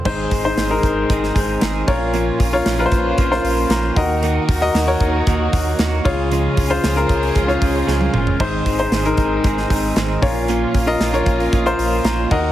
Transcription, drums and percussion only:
0.05 kick, crash
0.31 kick, hi-hat pedal, open hi-hat
0.57 snare, hi-hat pedal, open hi-hat
0.83 kick, hi-hat pedal, open hi-hat
1.10 kick, hi-hat pedal, open hi-hat
1.23 snare
1.36 kick, hi-hat pedal, open hi-hat
1.61 snare, hi-hat pedal, open hi-hat
1.88 kick, crash
2.14 hi-hat pedal, open hi-hat
2.40 kick, hi-hat pedal, open hi-hat
2.66 snare, hi-hat pedal, open hi-hat
2.92 kick, hi-hat pedal, open hi-hat
3.18 kick, hi-hat pedal, open hi-hat
3.32 snare
3.44 hi-hat pedal, open hi-hat
3.70 snare, hi-hat pedal, open hi-hat
3.96 kick, hi-hat pedal, open hi-hat
4.23 hi-hat pedal, open hi-hat
4.49 kick, hi-hat pedal, open hi-hat
4.75 snare, hi-hat pedal, open hi-hat
5.00 kick, hi-hat pedal, open hi-hat
5.27 kick, hi-hat pedal, open hi-hat
5.53 kick, hi-hat pedal, open hi-hat
5.79 snare, hi-hat pedal, open hi-hat
6.05 kick, crash
6.31 hi-hat pedal, open hi-hat
6.57 kick, hi-hat pedal, open hi-hat
6.71 open hi-hat
6.84 snare, hi-hat pedal, open hi-hat
6.97 hi-hat pedal
7.09 kick, hi-hat pedal, open hi-hat
7.23 open hi-hat
7.35 kick, hi-hat pedal, open hi-hat
7.49 hi-hat pedal
7.62 kick, hi-hat pedal, open hi-hat
7.88 snare
8.01 high tom
8.14 mid tom
8.27 floor tom
8.40 kick, crash
8.66 kick, hi-hat pedal, open hi-hat
8.79 open hi-hat
8.92 snare, hi-hat pedal, open hi-hat
9.05 hi-hat pedal
9.17 kick, hi-hat pedal, open hi-hat
9.44 kick, hi-hat pedal, open hi-hat
9.57 snare
9.70 kick, hi-hat pedal, open hi-hat
9.96 snare, hi-hat pedal, open hi-hat
10.23 kick, hi-hat pedal, open hi-hat
10.48 hi-hat pedal, open hi-hat
10.74 kick, hi-hat pedal, open hi-hat
10.87 open hi-hat
11.01 snare, hi-hat pedal, open hi-hat
11.14 hi-hat pedal
11.26 kick, hi-hat pedal, open hi-hat
11.40 open hi-hat
11.53 kick, hi-hat pedal, open hi-hat
11.66 hi-hat pedal
11.79 hi-hat pedal, open hi-hat
12.04 snare, hi-hat pedal, open hi-hat
12.31 kick, crash

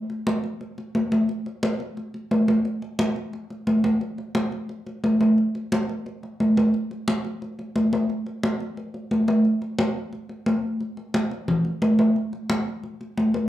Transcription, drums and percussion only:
0.10 high conga
0.27 high conga
0.44 high conga
0.61 high conga
0.78 high conga
0.95 high conga
1.12 high conga
1.29 high conga
1.46 high conga
1.63 high conga
1.80 high conga
1.97 high conga
2.14 high conga
2.31 high conga
2.48 high conga
2.65 high conga
2.82 high conga
2.99 high conga
3.16 high conga
3.33 high conga
3.50 high conga
3.67 high conga
3.84 high conga
4.01 high conga
4.18 high conga
4.35 high conga
4.52 high conga
4.69 high conga
4.87 high conga
5.04 high conga
5.21 high conga
5.38 high conga
5.55 high conga
5.72 high conga
5.89 high conga
6.06 high conga
6.23 high conga
6.40 high conga
6.57 high conga
6.74 high conga
6.91 high conga
7.08 high conga
7.25 high conga
7.42 high conga
7.59 high conga
7.76 high conga
7.93 high conga
8.10 high conga
8.26 high conga
8.43 high conga
8.60 high conga
8.77 high conga
8.94 high conga
9.11 high conga
9.28 high conga
9.45 high conga
9.62 high conga
9.79 high conga
10.13 high conga
10.29 high conga
10.46 high conga
10.80 high conga
10.97 high conga
11.14 high conga
11.31 high conga
11.48 high conga, low conga
11.65 high conga
11.82 high conga
11.99 high conga
12.16 high conga
12.33 high conga
12.50 high conga
12.84 high conga
13.01 high conga
13.18 high conga
13.34 high conga

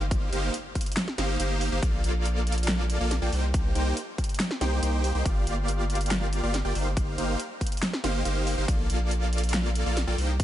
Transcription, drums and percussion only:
0.11 kick, closed hi-hat
0.33 closed hi-hat
0.54 closed hi-hat
0.75 kick, closed hi-hat
0.81 closed hi-hat
0.86 closed hi-hat
0.92 closed hi-hat
0.97 snare, closed hi-hat
1.08 snare
1.18 snare, closed hi-hat
1.40 closed hi-hat
1.61 open hi-hat
1.83 kick, closed hi-hat
2.04 closed hi-hat
2.25 closed hi-hat
2.47 closed hi-hat
2.52 closed hi-hat
2.58 closed hi-hat
2.63 closed hi-hat
2.68 snare, closed hi-hat
2.90 closed hi-hat
3.11 snare, closed hi-hat
3.33 open hi-hat
3.54 kick, closed hi-hat
3.75 closed hi-hat
3.97 closed hi-hat
4.18 kick, closed hi-hat
4.24 closed hi-hat
4.29 closed hi-hat
4.34 closed hi-hat
4.40 snare, closed hi-hat
4.51 snare
4.61 snare, closed hi-hat
4.83 closed hi-hat
5.04 open hi-hat
5.25 kick, closed hi-hat
5.47 closed hi-hat
5.68 closed hi-hat
5.90 closed hi-hat
5.95 closed hi-hat
6.01 closed hi-hat
6.06 closed hi-hat
6.11 snare, closed hi-hat
6.33 closed hi-hat
6.54 snare, closed hi-hat
6.75 open hi-hat
6.97 kick, closed hi-hat
7.18 closed hi-hat
7.40 closed hi-hat
7.61 kick, closed hi-hat
7.67 closed hi-hat
7.72 closed hi-hat
7.77 closed hi-hat
7.83 snare, closed hi-hat
7.93 snare
8.04 snare, closed hi-hat
8.25 closed hi-hat
8.47 open hi-hat
8.68 kick, closed hi-hat
8.90 closed hi-hat
9.11 closed hi-hat
9.33 closed hi-hat
9.38 closed hi-hat
9.44 closed hi-hat
9.49 closed hi-hat
9.54 snare, closed hi-hat
9.75 closed hi-hat
9.97 snare, closed hi-hat
10.18 open hi-hat
10.40 kick, closed hi-hat

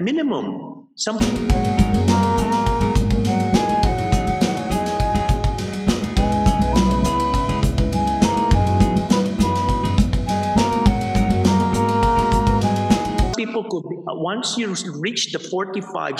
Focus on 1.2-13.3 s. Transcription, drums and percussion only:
1.20 snare, hi-hat pedal, muted conga
1.36 ride
1.50 kick, ride, muted conga
1.65 ride
1.78 kick, hi-hat pedal, muted conga, high conga
1.94 ride
2.08 snare, ride, high conga
2.23 ride
2.38 hi-hat pedal
2.52 snare, ride
2.66 kick, ride, muted conga
2.81 ride
2.95 kick, hi-hat pedal
3.10 kick, ride
3.25 snare, ride, high conga
3.40 ride
3.54 snare, hi-hat pedal
3.69 ride
3.83 kick, ride, muted conga
3.98 ride
4.12 kick, hi-hat pedal, muted conga
4.27 ride
4.41 snare, ride, high conga
4.57 ride
4.70 hi-hat pedal, high conga
4.86 snare, ride
5.00 kick, ride
5.15 ride
5.29 kick, hi-hat pedal, low conga
5.44 kick, ride
5.58 snare, ride, high conga
5.73 ride, high conga
5.87 snare, hi-hat pedal, low conga
6.02 ride, low conga
6.17 kick, ride, muted conga
6.32 ride
6.46 kick, hi-hat pedal, muted conga, high conga
6.62 ride
6.75 snare, ride, high conga
6.91 ride
7.04 hi-hat pedal
7.20 ride
7.34 kick, ride, muted conga
7.49 ride
7.63 kick, hi-hat pedal
7.78 kick, ride
7.92 ride, high conga
8.07 ride
8.22 snare, hi-hat pedal
8.37 ride
8.51 kick, ride, muted conga
8.67 ride
8.80 kick, hi-hat pedal
8.97 ride
9.09 snare, ride, high conga
9.26 ride
9.39 snare, hi-hat pedal, high conga
9.55 snare, ride
9.69 kick, ride, muted conga
9.85 ride
9.98 kick, hi-hat pedal, low conga
10.13 kick, ride
10.27 snare, ride, high conga
10.43 ride
10.57 snare, hi-hat pedal
10.72 ride
10.86 kick, ride
11.01 ride
11.15 kick, hi-hat pedal, muted conga, high conga
11.30 ride
11.44 snare, ride, high conga
11.60 ride
11.74 hi-hat pedal
11.89 ride
12.03 kick, ride, muted conga
12.19 ride
12.32 kick, hi-hat pedal
12.47 kick, ride
12.61 snare, ride, high conga
12.76 ride
12.90 snare, hi-hat pedal, muted conga
13.05 ride
13.18 kick, ride, muted conga

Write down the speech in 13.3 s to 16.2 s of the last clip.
people could, be, once you reach the 45